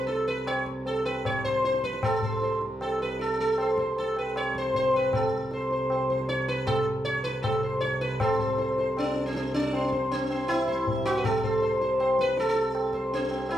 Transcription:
Already playing: harmonium C2 C3
0.07 sitar A4, tabla te
0.28 sitar B4, tabla te
0.47 sitar C#5, tabla na
0.66 tabla ke
0.86 sitar A4, tabla tin
1.05 sitar B4, tabla na
1.25 sitar C#5, tabla na, tabla ge
1.45 sitar C5, tabla ge
1.64 sitar C5, tabla te
1.74 tabla te
1.84 sitar B4, tabla ke
1.93 tabla te
2.03 harmonium C2 C3, sitar A4, tabla na, tabla ge
2.22 sitar C5, tabla ge
2.42 sitar C5, tabla te
2.61 tabla te
2.81 sitar A4, tabla na
3.00 sitar B4, tabla te
3.19 sitar A4, tabla te
3.38 sitar A4, tabla te
3.58 sitar C5, tabla na
3.78 sitar C5, tabla ke
3.97 sitar A4, tabla tin
4.17 sitar B4, tabla na
4.36 sitar C#5, tabla na
4.55 sitar C5, tabla ke
4.74 sitar C5, tabla tin, tabla ge
4.94 sitar B4, tabla na
5.13 sitar A4, tabla na, tabla ge
5.32 tabla ge
5.51 sitar C5, tabla te
5.71 sitar C5, tabla te
5.90 sitar C5, tabla na
6.10 sitar C5, tabla ke
6.19 tabla te
6.29 sitar C#5, tabla te
6.48 sitar B4, tabla te
6.67 sitar A4, tabla na, tabla ge
7.05 sitar C#5, tabla te
7.24 sitar B4, tabla te
7.43 sitar A4, tabla na, tabla ge
7.63 sitar C5
7.81 sitar C#5, tabla te
8.01 sitar B4, tabla te
8.20 harmonium C2 C3, sitar A4 C5, tabla na, tabla ge
8.39 sitar C5, tabla ge
8.58 sitar C5, tabla te
8.78 sitar C5, tabla te
8.97 sitar C#4, tabla na
9.16 tabla te
9.26 sitar C4
9.35 sitar C4, tabla te
9.54 sitar C#4, tabla te
9.73 sitar C5, tabla na
9.92 sitar C5, tabla ke
10.11 sitar C4, tabla tin
10.30 sitar C5, tabla na
10.48 sitar E4, tabla na
10.68 sitar C5, tabla ke
10.87 tabla tin, tabla ge
11.06 sitar F#4, tabla na
11.18 sitar B4
11.24 sitar A4, tabla na, tabla ge
11.43 sitar C5, tabla ge
11.62 sitar C5, tabla te
11.81 sitar C5, tabla te
12.00 sitar C5, tabla na
12.19 sitar B4, tabla ke
12.28 tabla te
12.37 sitar A4, tabla te
12.49 sitar A4
12.56 tabla te
12.75 tabla na
12.93 sitar C5, tabla ke
13.12 sitar C4, tabla tin
13.31 tabla na
13.49 sitar E4, tabla na

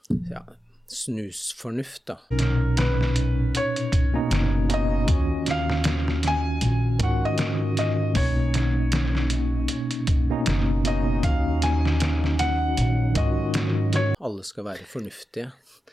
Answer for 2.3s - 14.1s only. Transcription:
Already playing: upright bass B1, tine electric piano A#2 B2 C#4 D#4, felt piano A#4
2.39 snare, closed hi-hat
2.77 felt piano B4, snare, closed hi-hat
3.01 snare
3.16 closed hi-hat
3.55 felt piano C#5, closed hi-hat
3.76 closed hi-hat
3.92 kick, closed hi-hat
4.13 tine electric piano B2 A#3 C#4 D#4
4.31 upright bass F#1, snare, closed hi-hat
4.69 tine electric piano B2 A#3 C#4 D#4, closed hi-hat
4.74 felt piano D#5
5.07 upright bass D#2, tine electric piano D#3 C#4 F4, kick, closed hi-hat
5.11 tine electric piano F#4
5.46 snare, closed hi-hat
5.51 felt piano F5
5.70 snare
5.84 snare, closed hi-hat
6.08 snare
6.23 snare, closed hi-hat
6.27 felt piano G#5
6.61 upright bass A#1, closed hi-hat
6.99 upright bass G#2, tine electric piano D#3 C#4 F4, kick, closed hi-hat
7.03 tine electric piano F#4, felt piano F#5
7.25 felt piano D#5
7.38 snare, closed hi-hat
7.77 felt piano D#5, snare, closed hi-hat
8.13 upright bass B1, tine electric piano B2 A#3 C#4, felt piano C#5, kick, open hi-hat
8.17 tine electric piano D#4
8.54 snare, closed hi-hat
8.92 snare, closed hi-hat
9.15 snare
9.30 closed hi-hat
9.68 closed hi-hat
9.91 closed hi-hat
10.07 kick, closed hi-hat
10.30 tine electric piano B2 A#3 C#4 D#4
10.46 upright bass F#1, snare, closed hi-hat
10.84 tine electric piano B2 A#3 C#4 D#4, felt piano D#5, closed hi-hat
11.22 upright bass D#2, tine electric piano D#3 C#4 D#4 F#4, synth texture F#3, felt piano F5, kick, closed hi-hat
11.62 felt piano G#5, snare, closed hi-hat
11.85 snare
12.00 snare, closed hi-hat
12.24 snare
12.39 felt piano F#5, snare, closed hi-hat
12.77 upright bass A#1, closed hi-hat
13.14 upright bass G#2, tine electric piano D#3 C#4 F4, felt piano D#5, kick, closed hi-hat
13.19 tine electric piano F#4
13.54 snare, closed hi-hat
13.93 felt piano C#5, snare, closed hi-hat

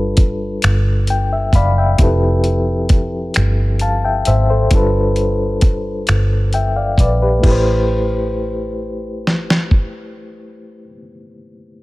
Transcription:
Already playing: fingered electric bass G1, reed electric piano G3 D4 F4 A4 B4
0.17 kick, closed hi-hat
0.62 fingered electric bass G1, finger snap, closed hi-hat
1.07 reed electric piano G5, closed hi-hat
1.33 reed electric piano E5
1.53 fingered electric bass F#1, reed electric piano D5 F5 B5, kick, closed hi-hat
1.78 reed electric piano E5 G5
1.98 fingered electric bass F1, reed electric piano F3 C4 E4 G4, kick, closed hi-hat
2.02 reed electric piano A4 B4
2.44 closed hi-hat
2.89 kick, closed hi-hat
3.34 fingered electric bass G1, finger snap, closed hi-hat
3.79 reed electric piano F5 A5, closed hi-hat
4.05 reed electric piano E5 G5
4.25 fingered electric bass G#1, reed electric piano C5 E5, closed hi-hat
4.50 reed electric piano A4 C5
4.71 fingered electric bass G1, reed electric piano G3 D4 F4, kick, closed hi-hat
4.75 reed electric piano A4 B4
5.16 closed hi-hat
5.61 kick, closed hi-hat
6.07 fingered electric bass G1, finger snap, closed hi-hat
6.53 reed electric piano E5 G5, closed hi-hat
6.76 reed electric piano D5 F5
6.98 fingered electric bass A#1, reed electric piano B4 D5, kick, closed hi-hat
7.22 reed electric piano G4 B4
7.39 reed electric piano A3 E4
7.44 fingered electric bass A1, reed electric piano G4, kick, crash
7.48 reed electric piano B4 C5
9.27 snare
9.50 snare
9.71 kick

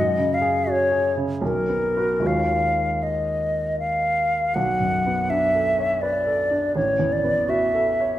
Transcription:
Already playing: grand piano F#2, flute D#5
0.17 grand piano C#3
0.34 flute F5
0.41 grand piano G#4
0.67 grand piano F#4
0.71 flute C#5
0.91 grand piano G#4
1.16 grand piano C#3
1.42 grand piano B1, flute A#4
1.69 grand piano B3
1.97 grand piano F#4 B4
2.20 grand piano D#2 G#3 F4 F#4 C#5
2.27 flute F5
3.03 flute D#5
3.79 flute F5
4.55 grand piano B1, flute F#5
4.80 grand piano F#2
5.06 grand piano B3
5.30 grand piano D4, flute E5
5.55 grand piano A4
5.79 grand piano C#5
6.02 grand piano B4, flute D5
6.27 grand piano A4
6.51 grand piano D4
6.75 grand piano A1, flute C#5
6.99 grand piano E2
7.13 flute D5
7.24 grand piano B3
7.48 grand piano F#4, flute E5
7.74 grand piano A4
8.00 grand piano C#5

